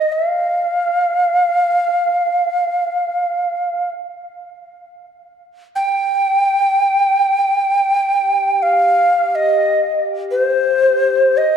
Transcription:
0, 0, Header, 1, 3, 480
1, 0, Start_track
1, 0, Tempo, 500000
1, 11098, End_track
2, 0, Start_track
2, 0, Title_t, "Native American-style wooden flute"
2, 0, Program_c, 0, 77
2, 0, Note_on_c, 0, 75, 68
2, 119, Note_on_c, 0, 77, 71
2, 134, Note_off_c, 0, 75, 0
2, 3747, Note_off_c, 0, 77, 0
2, 5526, Note_on_c, 0, 79, 95
2, 8280, Note_on_c, 0, 77, 81
2, 8294, Note_off_c, 0, 79, 0
2, 8978, Note_on_c, 0, 75, 75
2, 8993, Note_off_c, 0, 77, 0
2, 9641, Note_off_c, 0, 75, 0
2, 9899, Note_on_c, 0, 72, 77
2, 10919, Note_on_c, 0, 75, 67
2, 10934, Note_off_c, 0, 72, 0
2, 11098, Note_off_c, 0, 75, 0
2, 11098, End_track
3, 0, Start_track
3, 0, Title_t, "Glass harmonica"
3, 0, Program_c, 1, 92
3, 7845, Note_on_c, 1, 67, 57
3, 9898, Note_on_c, 1, 72, 49
3, 11098, Note_off_c, 1, 67, 0
3, 11098, Note_off_c, 1, 72, 0
3, 11098, End_track
0, 0, End_of_file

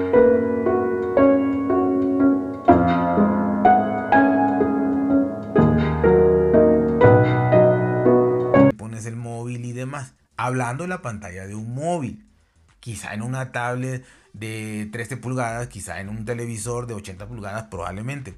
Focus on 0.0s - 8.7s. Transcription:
0, 0, Header, 1, 2, 480
1, 0, Start_track
1, 0, Key_signature, 6, "major"
1, 0, Tempo, 1023891
1, 788, Tempo, 969305
1, 2711, Time_signature, 12, 3, 24, 8
1, 3188, Tempo, 1010101
1, 4223, End_track
2, 0, Start_track
2, 0, Title_t, "Felt piano"
2, 0, Program_c, 0, 0
2, 0, Control_c, 0, 64, 127
2, 0, Note_on_c, 0, 42, 37
2, 0, Note_on_c, 0, 70, 45
2, 62, Note_on_c, 0, 71, 54
2, 63, Note_off_c, 0, 70, 0
2, 71, Note_on_c, 0, 58, 34
2, 309, Note_on_c, 0, 66, 33
2, 457, Note_off_c, 0, 58, 0
2, 548, Note_on_c, 0, 73, 56
2, 549, Note_off_c, 0, 71, 0
2, 553, Note_on_c, 0, 61, 34
2, 693, Note_off_c, 0, 66, 0
2, 796, Note_on_c, 0, 66, 33
2, 937, Note_off_c, 0, 61, 0
2, 1043, Note_on_c, 0, 61, 34
2, 1184, Note_off_c, 0, 66, 0
2, 1245, Note_off_c, 0, 42, 0
2, 1275, Note_off_c, 0, 73, 0
2, 1282, Note_off_c, 0, 61, 0
2, 1283, Note_on_c, 0, 77, 59
2, 1286, Control_c, 0, 64, 0
2, 1287, Note_on_c, 0, 41, 47
2, 1369, Control_c, 0, 64, 127
2, 1526, Note_on_c, 0, 56, 38
2, 1762, Note_on_c, 0, 78, 62
2, 1763, Note_off_c, 0, 77, 0
2, 1767, Note_on_c, 0, 68, 39
2, 1909, Note_off_c, 0, 56, 0
2, 1997, Note_on_c, 0, 80, 68
2, 2002, Note_off_c, 0, 78, 0
2, 2006, Note_on_c, 0, 61, 41
2, 2146, Note_off_c, 0, 68, 0
2, 2236, Note_on_c, 0, 68, 39
2, 2381, Note_off_c, 0, 61, 0
2, 2480, Note_on_c, 0, 61, 34
2, 2615, Note_off_c, 0, 68, 0
2, 2696, Note_off_c, 0, 41, 0
2, 2707, Note_on_c, 0, 68, 55
2, 2709, Note_off_c, 0, 80, 0
2, 2715, Note_off_c, 0, 61, 0
2, 2719, Note_on_c, 0, 39, 42
2, 2721, Control_c, 0, 64, 0
2, 2808, Control_c, 0, 64, 127
2, 2945, Note_on_c, 0, 70, 47
2, 2947, Note_off_c, 0, 68, 0
2, 2952, Note_on_c, 0, 54, 43
2, 3191, Note_on_c, 0, 58, 34
2, 3192, Note_on_c, 0, 63, 41
2, 3328, Note_off_c, 0, 54, 0
2, 3403, Note_off_c, 0, 58, 0
2, 3404, Note_off_c, 0, 63, 0
2, 3406, Note_off_c, 0, 39, 0
2, 3416, Note_on_c, 0, 71, 65
2, 3418, Note_off_c, 0, 70, 0
2, 3428, Control_c, 0, 64, 0
2, 3428, Note_on_c, 0, 35, 44
2, 3517, Control_c, 0, 64, 127
2, 3657, Note_off_c, 0, 71, 0
2, 3660, Note_on_c, 0, 75, 60
2, 3667, Note_on_c, 0, 54, 35
2, 3912, Note_on_c, 0, 59, 34
2, 3915, Note_on_c, 0, 66, 37
2, 4052, Note_off_c, 0, 54, 0
2, 4131, Note_off_c, 0, 35, 0
2, 4133, Note_off_c, 0, 59, 0
2, 4134, Note_off_c, 0, 66, 0
2, 4144, Note_on_c, 0, 73, 56
2, 4146, Note_off_c, 0, 75, 0
2, 4151, Note_on_c, 0, 37, 43
2, 4153, Control_c, 0, 64, 0
2, 4223, Note_off_c, 0, 37, 0
2, 4223, Note_off_c, 0, 73, 0
2, 4223, End_track
0, 0, End_of_file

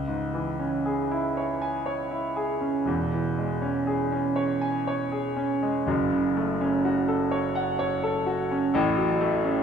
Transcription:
0, 0, Header, 1, 2, 480
1, 0, Start_track
1, 0, Key_signature, 4, "minor"
1, 0, Tempo, 1013514
1, 1356, Time_signature, 3, 2, 24, 8
1, 1837, Tempo, 993377
1, 3277, Tempo, 938967
1, 4693, End_track
2, 0, Start_track
2, 0, Title_t, "Grand piano"
2, 0, Program_c, 0, 0
2, 0, Note_on_c, 0, 37, 59
2, 11, Control_c, 0, 64, 127
2, 38, Note_on_c, 0, 44, 44
2, 158, Note_on_c, 0, 52, 48
2, 233, Note_off_c, 0, 44, 0
2, 280, Note_on_c, 0, 61, 46
2, 355, Note_off_c, 0, 52, 0
2, 405, Note_on_c, 0, 68, 53
2, 478, Note_off_c, 0, 61, 0
2, 527, Note_on_c, 0, 64, 55
2, 600, Note_off_c, 0, 68, 0
2, 649, Note_on_c, 0, 73, 50
2, 718, Note_off_c, 0, 64, 0
2, 765, Note_on_c, 0, 80, 54
2, 835, Note_off_c, 0, 73, 0
2, 880, Note_on_c, 0, 73, 55
2, 950, Note_off_c, 0, 80, 0
2, 999, Note_on_c, 0, 64, 48
2, 1066, Note_off_c, 0, 73, 0
2, 1118, Note_on_c, 0, 68, 54
2, 1187, Note_off_c, 0, 64, 0
2, 1234, Note_on_c, 0, 61, 50
2, 1309, Note_off_c, 0, 68, 0
2, 1335, Note_off_c, 0, 37, 0
2, 1352, Note_on_c, 0, 28, 64
2, 1356, Note_off_c, 0, 61, 0
2, 1359, Note_on_c, 0, 40, 65
2, 1366, Control_c, 0, 64, 0
2, 1454, Control_c, 0, 64, 127
2, 1482, Note_on_c, 0, 52, 46
2, 1601, Note_on_c, 0, 56, 51
2, 1674, Note_off_c, 0, 52, 0
2, 1713, Note_on_c, 0, 61, 54
2, 1791, Note_off_c, 0, 56, 0
2, 1833, Note_on_c, 0, 68, 57
2, 1906, Note_off_c, 0, 61, 0
2, 1954, Note_on_c, 0, 61, 54
2, 2026, Note_off_c, 0, 68, 0
2, 2069, Note_on_c, 0, 73, 58
2, 2147, Note_off_c, 0, 61, 0
2, 2192, Note_on_c, 0, 80, 58
2, 2265, Note_off_c, 0, 73, 0
2, 2318, Note_on_c, 0, 73, 65
2, 2388, Note_off_c, 0, 80, 0
2, 2436, Note_on_c, 0, 68, 52
2, 2511, Note_off_c, 0, 73, 0
2, 2555, Note_on_c, 0, 61, 57
2, 2631, Note_off_c, 0, 68, 0
2, 2680, Note_on_c, 0, 56, 60
2, 2750, Note_off_c, 0, 61, 0
2, 2780, Note_off_c, 0, 28, 0
2, 2783, Note_off_c, 0, 40, 0
2, 2797, Note_on_c, 0, 30, 69
2, 2801, Note_off_c, 0, 56, 0
2, 2803, Note_on_c, 0, 42, 73
2, 2811, Control_c, 0, 64, 0
2, 2899, Control_c, 0, 64, 127
2, 2921, Note_on_c, 0, 49, 55
2, 3039, Note_on_c, 0, 57, 60
2, 3113, Note_off_c, 0, 49, 0
2, 3156, Note_on_c, 0, 61, 61
2, 3230, Note_off_c, 0, 57, 0
2, 3272, Note_on_c, 0, 66, 68
2, 3347, Note_off_c, 0, 61, 0
2, 3391, Note_on_c, 0, 69, 61
2, 3468, Note_off_c, 0, 66, 0
2, 3510, Note_on_c, 0, 73, 66
2, 3587, Note_off_c, 0, 69, 0
2, 3632, Note_on_c, 0, 78, 65
2, 3707, Note_off_c, 0, 73, 0
2, 3753, Note_on_c, 0, 73, 70
2, 3829, Note_off_c, 0, 78, 0
2, 3878, Note_on_c, 0, 69, 67
2, 3950, Note_off_c, 0, 73, 0
2, 3995, Note_on_c, 0, 66, 62
2, 4073, Note_off_c, 0, 69, 0
2, 4123, Note_on_c, 0, 61, 62
2, 4191, Note_off_c, 0, 66, 0
2, 4219, Note_off_c, 0, 30, 0
2, 4222, Note_off_c, 0, 42, 0
2, 4237, Note_on_c, 0, 33, 78
2, 4242, Note_off_c, 0, 61, 0
2, 4243, Note_on_c, 0, 45, 88
2, 4249, Control_c, 0, 64, 0
2, 4340, Control_c, 0, 64, 127
2, 4358, Note_on_c, 0, 54, 63
2, 4478, Note_on_c, 0, 57, 70
2, 4549, Note_off_c, 0, 54, 0
2, 4597, Note_on_c, 0, 61, 65
2, 4668, Note_off_c, 0, 57, 0
2, 4693, Note_off_c, 0, 33, 0
2, 4693, Note_off_c, 0, 45, 0
2, 4693, Note_off_c, 0, 61, 0
2, 4693, End_track
0, 0, End_of_file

